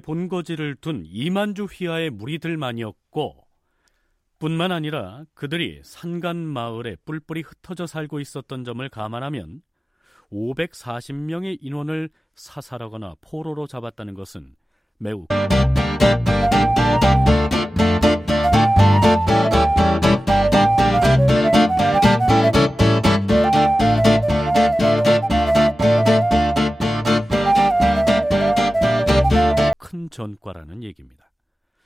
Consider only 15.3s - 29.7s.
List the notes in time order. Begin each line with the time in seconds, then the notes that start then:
Already playing: G2 D3 G3 A#3 D4 G4
15.50 C2 D3 G3 A#3 D4 G4
15.75 D2 D3 G3 A#3 D4 G4
16.00 A#1 D3 G3 A#3 D4 G4
16.26 G1 D3 G3 A#3 D4 G4
16.42 F5
16.51 A1 D3 G3 A#3 D4 G4 G5
16.76 A#1 D3 G3 A#3 D4 G4 A5
16.93 A#5
17.01 C2 D3 G3 A#3 D4 G4 G5
17.26 D2 D3 A3 D4 F4 A4
17.51 E2 D3 A3 D4 F4 A4
17.76 F2 D3 A3 D4 F4 A4
18.01 E2 D3 A3 D4 F4 A4
18.27 D2 D3 A3 D4 F4 A4
18.44 F5
18.52 A2 D3 A3 D4 F4 A4 G5
18.76 G2 D3 A3 D4 F4 A4
18.80 A5
18.93 A#5
19.02 F2 D3 A3 D4 F4 A4 A5
19.27 A2 E3 G3 C#4 E4 A4 G5
19.44 E5
19.52 D2 E3 G3 C#4 E4 A4 G5
19.76 E2 E3 G3 C#4 E4 A4
20.02 E1 E3 G3 C#4 E4 A4
20.27 G1 D3 G3 A#3 D4 G4 G5
20.44 D5
20.52 A1 D3 G3 A#3 D4 G4 G5
20.78 A#1 D3 G3 A#3 D4 G4
20.93 F5
21.02 C2 D3 G3 A#3 D4 G4 E5
21.18 C#5
21.28 D2 D3 A3 D4 F4 A4 D5
21.43 E5
21.53 F2 D3 A3 D4 F4 A4 F5
21.69 F#5
21.77 G2 D3 G3 A#3 D4 G4 F5
21.93 G5, muted upright bass stroke
22.02 A#2 D3 G3 A#3 D4 G4 A5
22.19 F#5
22.28 A2 E3 G3 C#4 E4 A4 G5
22.43 E5
22.54 C#3 E3 G3 C#4 E4 A4
22.69 muted upright bass stroke
22.79 A2 E3 G3 C#4 E4 A4
23.04 G2 E3 G3 C#4 E4 A4
23.28 D2 D3 A3 D4 F4 A4 D5
23.44 G5
23.53 D3 A3 D4 F4 A4
23.79 A1 D3 A3 D4 F4 A4 F5
23.97 E5
24.04 D3 A3 D4 F4 A4
24.22 D5
24.28 D2 D3 A3 D4 F4 A4
24.45 F5
24.56 D3 A3 D4 F4 A4
24.73 E5
24.79 A1 D3 A3 D4 F4 A4 E5
24.97 D5
25.05 D3 A3 D4 F4 A4
25.22 G5
25.30 D2 D3 A3 D4 F4 A4 F5
25.47 E5
25.55 D3 A3 D4 F4 A4
25.79 A1 D3 A3 D4 F4 A4 D5
25.98 E5
26.06 D3 A3 D4 F4 A4
26.22 F5
26.31 D2 D3 A3 D4 F4 A4
26.56 D3 A3 D4 F4 A4
26.80 A1 D3 A3 D4 F4 A4
27.06 D3 A3 D4 F4 A4
27.30 G1 D3 G3 A#3 D4 G4 D5
27.45 G5
27.55 D3 G3 A#3 D4 G4
27.71 F5
27.80 D2 D3 G3 A#3 D4 G4
27.96 E5
28.07 D3 G3 A#3 D4 G4
28.23 D5
28.30 G1 D3 G3 A#3 D4 G4
28.41 E5
28.48 F5
28.56 D3 G3 A#3 D4 G4
28.74 E5
28.81 A#1 D3 G3 A#3 D4 G4
29.00 D5
29.06 C2 D3 G3 A#3 D4 G4
29.24 G5
29.30 D2 D3 A3 D4 F4 A4
29.35 F5
29.51 E5
29.57 D3 A3 D4 F4 A4